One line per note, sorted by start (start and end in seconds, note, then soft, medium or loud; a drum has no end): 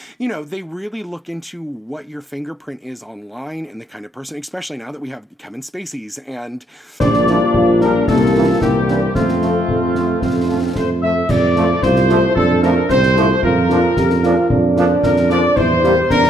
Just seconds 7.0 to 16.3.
7.00 7.41 A#1 medium
7.00 8.04 F3 medium
7.00 8.04 G3 medium
7.00 8.04 A#3 medium
7.00 8.04 D4 medium
7.00 7.26 D4 medium
7.00 7.77 D5 loud
7.00 concert bass drum medium
7.00 snare medium
7.00 crash soft
7.14 snare medium
7.27 7.37 F3 medium
7.27 7.37 G3 medium
7.27 7.40 E4 medium
7.27 snare medium
7.54 8.02 A#1 medium
7.54 7.83 F4 medium
7.54 concert bass drum medium
7.81 7.91 F3 medium
7.81 7.91 G3 medium
7.81 8.09 D4 medium
7.81 8.08 A#4 medium
7.81 snare soft
8.08 8.55 C2 medium
8.08 8.60 E3 medium
8.08 8.58 G3 medium
8.08 8.58 A#3 medium
8.08 8.60 C4 medium
8.08 8.34 E4 medium
8.08 8.58 A4 medium
8.08 concert bass drum medium
8.08 snare medium
8.35 8.44 E3 medium
8.35 8.44 A#3 medium
8.35 8.59 F4 medium
8.61 9.09 C2 medium
8.61 9.11 E3 medium
8.61 9.11 G3 medium
8.61 9.11 A#3 medium
8.61 9.11 C4 medium
8.61 8.74 E4 medium
8.61 9.12 G4 medium
8.61 concert bass drum medium
8.61 snare medium
8.88 8.97 E3 medium
8.88 8.97 A#3 medium
8.88 9.01 D4 medium
8.88 snare soft
9.15 9.62 F2 medium
9.15 11.02 F3 medium
9.15 10.98 A3 medium
9.15 10.72 C4 medium
9.15 9.60 C4 medium
9.15 10.72 F4 medium
9.15 concert bass drum medium
9.15 snare medium
9.29 snare soft
9.42 9.51 F3 soft
9.42 9.51 A3 medium
9.42 snare soft
9.68 10.16 F2 medium
9.68 10.23 A3 medium
9.68 concert bass drum medium
9.95 10.05 F3 medium
9.95 10.05 A3 soft
9.95 snare soft
10.21 10.69 F2 medium
10.21 10.75 C4 medium
10.21 concert bass drum medium
10.21 snare medium
10.48 10.58 F3 medium
10.48 10.58 A3 soft
10.75 11.23 F2 medium
10.75 11.25 A3 medium
10.75 10.81 C5 medium
10.75 10.88 C5 medium
10.75 concert bass drum medium
10.75 snare medium
11.02 11.12 F3 soft
11.02 11.12 A3 soft
11.02 11.27 E5 medium
11.28 11.74 F2 medium
11.28 11.78 D5 medium
11.28 11.83 D5 medium
11.28 concert bass drum medium
11.28 crash medium
11.56 11.65 F3 medium
11.56 11.65 A3 medium
11.56 11.66 A3 medium
11.56 11.66 C4 medium
11.56 11.66 F4 medium
11.56 snare soft
11.82 12.27 C2 medium
11.82 12.11 F4 medium
11.82 12.36 C5 medium
11.82 12.32 C5 medium
11.82 12.36 C5 loud
11.82 concert bass drum medium
11.82 snare medium
11.96 snare medium
12.09 12.19 F3 medium
12.09 12.19 A3 medium
12.09 12.20 A3 medium
12.09 12.20 C4 medium
12.09 12.36 E4 medium
12.09 12.19 F4 medium
12.09 snare medium
12.35 12.80 F2 medium
12.35 12.86 D4 medium
12.35 12.60 A4 medium
12.35 12.61 A4 medium
12.35 concert bass drum medium
12.62 12.72 F3 medium
12.62 12.72 A3 medium
12.62 12.73 A3 medium
12.62 12.73 C4 medium
12.62 12.73 F4 medium
12.62 12.87 A#4 medium
12.62 12.74 A#4 medium
12.62 12.88 A#4 medium
12.62 snare soft
12.89 13.34 C2 medium
12.89 13.15 C4 medium
12.89 13.43 C5 medium
12.89 13.39 C5 medium
12.89 13.40 C5 loud
12.89 concert bass drum medium
12.89 snare medium
13.03 snare medium
13.16 13.25 F3 medium
13.16 13.25 A3 medium
13.16 13.26 A3 medium
13.16 13.26 C4 medium
13.16 13.29 E4 medium
13.16 13.26 F4 medium
13.16 snare medium
13.42 13.87 F2 medium
13.42 13.93 F4 medium
13.42 14.76 A#4 medium
13.42 14.73 A#4 medium
13.42 concert bass drum medium
13.70 13.79 F3 medium
13.70 13.79 A#3 medium
13.70 13.79 D4 medium
13.70 13.79 F4 medium
13.70 snare soft
13.96 14.36 F2 medium
13.96 14.09 G4 medium
13.96 concert bass drum medium
13.96 snare medium
14.10 snare medium
14.23 14.33 F3 medium
14.23 14.33 A#3 medium
14.23 14.33 D4 medium
14.23 14.33 F4 medium
14.23 14.48 F4 medium
14.23 snare medium
14.50 14.94 F2 medium
14.50 15.58 D4 medium
14.50 concert bass drum medium
14.76 14.86 F3 medium
14.76 14.86 A#3 medium
14.76 14.86 D4 medium
14.76 14.86 F4 medium
14.76 snare soft
15.02 15.48 F2 medium
15.02 15.08 A#4 medium
15.02 15.28 A#4 medium
15.02 15.16 A#4 medium
15.02 concert bass drum medium
15.02 snare medium
15.17 snare medium
15.29 15.40 F3 medium
15.29 15.39 A#3 medium
15.29 15.39 D4 medium
15.29 15.40 D4 medium
15.29 15.39 F4 medium
15.29 15.54 D5 medium
15.29 15.55 D5 medium
15.29 snare medium
15.55 16.01 E2 medium
15.55 15.83 E4 medium
15.55 16.06 C5 medium
15.55 16.10 C5 medium
15.55 16.10 C5 loud
15.55 concert bass drum medium
15.55 crash soft
15.83 15.93 G3 medium
15.83 15.93 A#3 medium
15.83 15.93 C4 medium
15.83 15.93 G4 medium
15.83 15.95 G4 medium
15.83 snare soft
16.09 16.30 E2 medium
16.09 16.30 D4 medium
16.09 16.30 A#4 medium
16.09 16.30 A#4 loud
16.09 concert bass drum medium
16.09 snare medium
16.24 snare medium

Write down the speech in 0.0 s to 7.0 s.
you know, they really look into what your fingerprint is online and the kind of person, especially now that we have Kevin Spacey's and